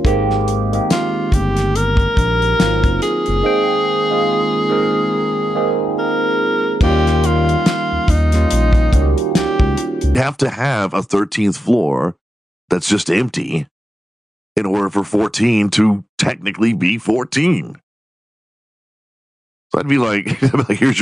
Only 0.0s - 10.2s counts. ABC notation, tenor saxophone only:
X:1
M:4/4
L:1/8
Q:"Swing 16ths" 1/4=71
K:Ab
V:1 name="Tenor saxophone"
z2 F G B3 A- | A6 B2 | G F2 E3 G z |]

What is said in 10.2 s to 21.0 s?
have to have a 13th floor that's just empty in order for 14 to technically be 14. So I'd be like, here's